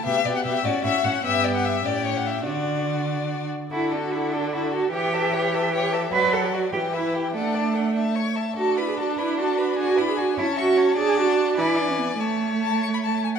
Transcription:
X:1
M:6/8
L:1/16
Q:3/8=99
K:D
V:1 name="Violin"
e2 d f e2 d2 e2 f2 | e2 d f e2 d2 c f e2 | d8- d2 z2 | A2 F2 A2 F2 A2 F2 |
c2 e2 c2 e2 c2 e2 | d2 f2 d2 g2 e2 g2 | f2 a2 f2 a2 c'2 a2 | [K:A] a2 b2 a2 b2 a2 b2 |
g2 b2 g2 a2 c'2 a2 | a6 g6 | a4 a2 c' b a2 g f |]
V:2 name="Violin"
G2 G2 G2 F2 F2 F2 | G6 G6 | F8- F2 z2 | F2 A2 F2 A2 F2 A2 |
G2 A2 G2 A2 G2 A2 | F2 A2 F2 G2 B2 G2 | A2 d2 A2 e2 c2 e2 | [K:A] A2 B2 A2 B2 A2 B2 |
G2 B2 G2 c2 e2 c2 | d6 d6 | c8- c2 z2 |]
V:3 name="Cello"
B,,2 B,,2 B,,2 A,,2 A,,2 A,,2 | G,,6 A,,6 | D,8- D,2 z2 | E2 D F E2 D2 E2 F2 |
G8- G2 z2 | B2 A G F2 G2 E4 | D6 z6 | [K:A] F2 E G F2 E2 F4 |
F2 E G F2 E2 F4 | G2 F4 E2 D C B,2 | A,8- A,2 z2 |]
V:4 name="Viola"
B,2 B,2 B,2 C2 C2 C2 | B,6 C6 | D8- D2 z2 | D,12 |
E,12 | F,6 E,6 | A,8- A,2 z2 | [K:A] D12- |
D6 C6 | D6 E,6 | A,8- A,2 z2 |]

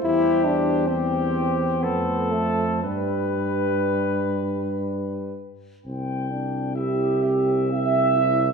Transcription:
X:1
M:3/4
L:1/8
Q:1/4=62
K:C
V:1 name="French horn section"
c6 | B4- B z | z2 G2 e2 |]
V:2 name="Flugelhorn"
G2 G2 A2 | B4- B z | g2 e e3 |]
V:3 name="Euphonium"
E D C2 B, A, | G,4- G, z | C D E C G E |]
V:4 name="Euphonium" clef=bass
G,3 z A,2 | G,4- G, z | C6 |]
V:5 name="Tuba" clef=bass
E,,4 F,,2 | G,,4- G,, z | C,,6 |]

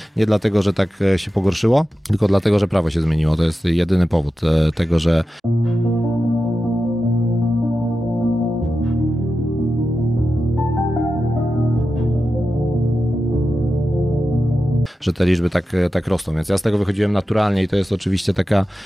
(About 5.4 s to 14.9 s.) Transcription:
X:1
M:4/4
L:1/16
Q:1/4=76
K:Bb
V:1 name="Grand piano"
z16 | z8 z2 a g f2 e2 | z16 |]
V:2 name="Grand piano" clef=bass
B,, F, B, D B, F, B, F, B,, F, B, D B, F, B, F, | E,, B,, E, G, E, B,, E, B,, E,, B,, E, G, E, B,, E, B,, | D,, B,, D, F, D, B,, D, B,, D,, B,, D, F, D, B,, D, B,, |]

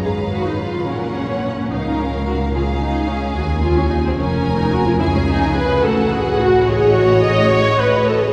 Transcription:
X:1
M:6/8
L:1/16
Q:3/8=72
K:C#mix
V:1 name="Violin section"
e6 f6 | e6 e6 | g6 g6 | [K:Alyd] g6 f6 |
d12 |]
V:2 name="Violin section"
B6 A2 c2 c2 | A6 G6- | G6 A6 | [K:Alyd] G6 F6 |
c12 |]
V:3 name="Viola section"
G2 F D E2 C6 | D2 C2 F2 E2 D2 C2 | F2 E C D ^B, C3 D F E | [K:Alyd] E C D2 B2 A2 G2 F2 |
G2 F2 d2 c2 B2 A G |]
V:4 name="Cello section" clef=bass
G,,6 A,,6 | C,,12 | D,,6 E,,6 | [K:Alyd] C,6 A,,6- |
A,,12 |]
V:5 name="Double bass section" clef=bass
G,,,6 A,,,6 | C,,12 | D,,6 E,,,6 | [K:Alyd] C,,6 A,,,6- |
A,,,12 |]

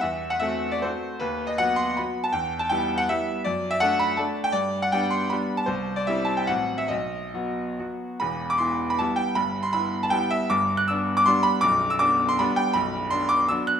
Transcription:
X:1
M:3/4
L:1/16
Q:1/4=158
K:Em
V:1 name="Grand piano"
e3 f e3 d c4 | B3 ^d f2 c'2 b3 a | g3 a g3 f e4 | d3 e f2 b2 a3 g |
d3 f g2 c'2 b3 a | c3 d e2 a g f3 e | ^d8 z4 | b3 d' c'3 b a2 g2 |
b3 c' b3 a g2 e2 | d'3 f' e'3 d' c'2 b2 | d'3 e' d'3 c' b2 g2 | [K:Bphr] b4 c'2 d'2 e'2 f'2 |]
V:2 name="Grand piano"
E,,4 [A,CF]4 [A,CF]4 | ^D,,4 [F,B,F]4 [F,B,F]4 | E,,4 [G,B,E]4 [G,B,E]4 | F,,4 [A,D]4 [A,D]4 |
G,,4 [G,B,D]4 [G,B,D]4 | C,,4 [G,CE]4 [A,,,F,CF]4 | B,,,4 [F,B,F]4 [F,B,F]4 | [E,,,E,,]4 [B,E]4 [G,B,E]4 |
[G,,,G,,]4 [B,E]4 [G,B,E]4 | [G,,,G,,]4 [B,D]4 [G,B,D]4 | [B,,,,B,,,]4 [B,D]4 [G,B,D]4 | [K:Bphr] [B,,,,B,,,]4 [B,D]4 [F,B,D]4 |]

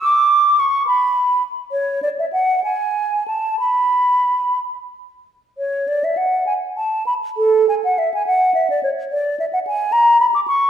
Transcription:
X:1
M:6/8
L:1/16
Q:3/8=68
K:Bdor
V:1 name="Flute"
d'4 c'2 b4 z2 | c2 d e f2 g4 a2 | b6 z6 | c2 d e f2 g2 a2 b2 |
A2 g f e g f2 e d c2 | d2 e f g2 _b2 =b d' c'2 |]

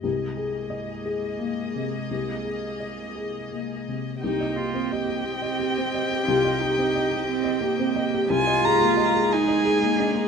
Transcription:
X:1
M:6/8
L:1/16
Q:3/8=59
K:Cm
V:1 name="Violin"
z12 | z12 | g12- | g12 |
a2 b2 b2 a6 |]
V:2 name="Felt piano"
C,,2 A2 e2 A2 B,2 C,2 | C,,2 A2 e2 A2 B,2 C,2 | C,, e G C e G2 e G C e G | C,, e G C e G2 e G C e G |
C,, e A B, e A2 e A B, e A |]
V:3 name="Viola"
z12 | z12 | E2 F2 G8- | G12- |
G6 A6 |]
V:4 name="String section"
[B,Ae]12- | [B,Ae]12 | [CGe]12- | [CGe]12 |
[A,B,E]12 |]
V:5 name="Cello"
A,12- | A,8- A,2 z2 | B,6 C6 | F2 E4 C2 B,4 |
F6 E4 D B, |]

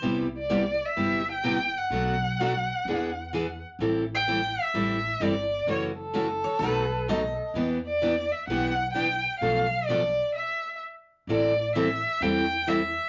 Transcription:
X:1
M:4/4
L:1/16
Q:"Swing" 1/4=128
K:Em
V:1 name="Violin"
z2 d4 e4 g4 f2- | f12- f2 z2 | z2 g4 e6 d4 | ^c2 A12 z2 |
z2 d4 e2 f4 g4 | =f4 d4 e4 z4 | [K:Am] d4 e4 g4 e4 |]
V:2 name="Steel-string acoustic guitar"
c z12 z3 | z16 | z16 | z6 ^c2 B4 ^d4- |
^d z12 z3 | z16 | [K:Am] z16 |]
V:3 name="Steel-string acoustic guitar"
[C,G,B,EG]2 z2 [C,G,B,EG]2 z2 [C,G,B,EG]2 z2 [C,G,B,EG]2 z2 | [B,,F,A,DF]2 z2 [B,,F,A,DF]2 z2 [E,B,D^G]2 z2 [E,B,DG]2 z2 | [E,G,CEA]2 z2 [E,G,CEA]2 z2 [E,G,CEA]2 z2 [E,G,CEA]2 z2 | [^C,E,A,^CF]2 z2 [C,E,A,CF]2 z2 [B,,F,A,^DF]2 z2 [B,,F,A,DF]2 z2 |
[E,B,DG]2 z2 [E,B,DG]2 z2 [E,B,DG]2 z2 [E,B,DG]2 z2 | [B,,=F,A,DA]2 z2 [B,,F,A,DA]2 z8 z2 | [K:Am] [E,G,CEA]2 z2 [E,G,CEA]2 z2 [E,G,CEA]2 z2 [E,G,CEA]2 z2 |]
V:4 name="Upright bass" clef=bass
C,,8 G,,,8 | B,,,8 E,,8 | A,,,8 A,,,4 G,,,4 | F,,,8 B,,,8 |
E,,8 B,,,8 | B,,,8 z8 | [K:Am] A,,,8 E,,8 |]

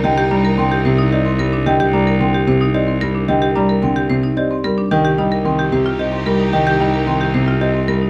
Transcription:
X:1
M:3/4
L:1/16
Q:1/4=111
K:Cm
V:1 name="Celesta"
e z b z4 z e z3 | e z b z4 z e z3 | e z b z4 z e z3 | e z g z4 z e z3 |
e z g z4 z e z3 |]
V:2 name="Marimba"
g z d z g z G z d z B z | g z d z g z G z d z B z | g z d z g z G z d z B z | g z e z g z G z e z B z |
g z e z g z G z e z B z |]
V:3 name="Marimba"
G G D B C G c E G C B D | G G D B C G c E G C B D | G G D B C G c E G C B D | G G E B C G c F G C B E |
G G E B C G c F G C B E |]
V:4 name="String section"
[EB]8- [EB]3 z | z12 | z12 | [EG]12- |
[EG]8- [EG]3 z |]
V:5 name="Grand piano" clef=bass
D, z G, z D, z C, z C z G, z | D, z G, z D, z C, z C z G, z | D, z G, z D, z C, z C z G, z | E, z G, z E, z C, z C z G, z |
E, z G, z E, z C, z C z G, z |]
V:6 name="Cello" clef=bass
C,,12- | C,,12- | C,,12 | C,,12- |
C,,12 |]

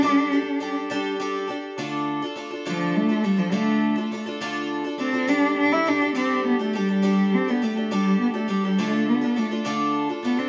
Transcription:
X:1
M:6/8
L:1/16
Q:3/8=69
K:Ddor
V:1 name="Upright piano"
d'8 z4 | z12 | z12 | z12 |
z12 | z12 |]
V:2 name="Twelve-string acoustic guitar"
[G,DGA]2 [DGA]2 [G,DGA]2 [G,DGA]2 [G,DGA]2 [DGA]2 | [D,A,DFA]3 [DFA] [A,DFA] [DFA] [D,A,DFA]3 [DFA] [A,DFA] [DFA] | [D,A,DFA]3 [DFA] [A,DFA] [DFA] [D,A,DFA]3 [DFA] [A,DFA] [DFA] | [G,DGA]3 [DGA] [G,DGA] [DGA] [G,DGA]3 [DGA] [G,DGA] [DGA] |
[G,DGA]3 [DGA] [G,DGA] [DGA] [G,DGA]3 [DGA] [G,DGA] [DGA] | [D,A,DFA]3 [DFA] [A,DFA] [DFA] [D,A,DFA]3 [DFA] [A,DFA] [DFA] |]
V:3 name="Cello"
D8- D2 z2 | z6 F,2 A,2 G, F, | A,4 z6 C2 | D2 D E D2 C2 B, A, G,2- |
G,2 C B, A,2 G,2 B, A, G,2 | A,2 B,2 A,2 z4 B, C |]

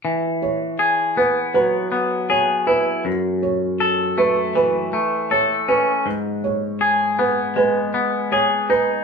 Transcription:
X:1
M:4/4
L:1/8
Q:1/4=80
K:E
V:1 name="Felt piano"
z c2 B B2 c B | z c2 B B2 c B | z c2 B B2 c B |]
V:2 name="Clean electric guitar"
E,2 G B, F, B, G E | F,,2 A A, E, A, A C | G,,2 G B, G, B, G D |]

